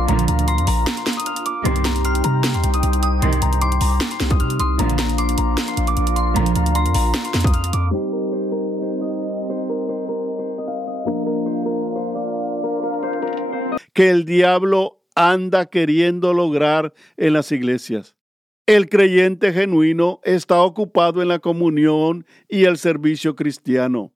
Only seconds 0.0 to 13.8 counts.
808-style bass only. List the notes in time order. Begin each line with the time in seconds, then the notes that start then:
0.09 A#1
0.28 D2
0.58 F2
0.67 A#1
1.65 C2
2.24 C3
2.54 D#2
2.63 C2
2.83 C2
3.22 C2
3.42 C2
3.81 C2
4.20 C2
4.40 C3
4.60 C2
4.79 A#1
5.38 A#1
5.77 A#1
5.97 A#1
6.36 A#1
6.56 D2
6.86 F2
6.95 A#1
7.34 F2
7.73 F2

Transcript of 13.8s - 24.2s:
que el diablo anda queriendo lograr en las iglesias. El creyente genuino está ocupado en la comunión y el servicio cristiano.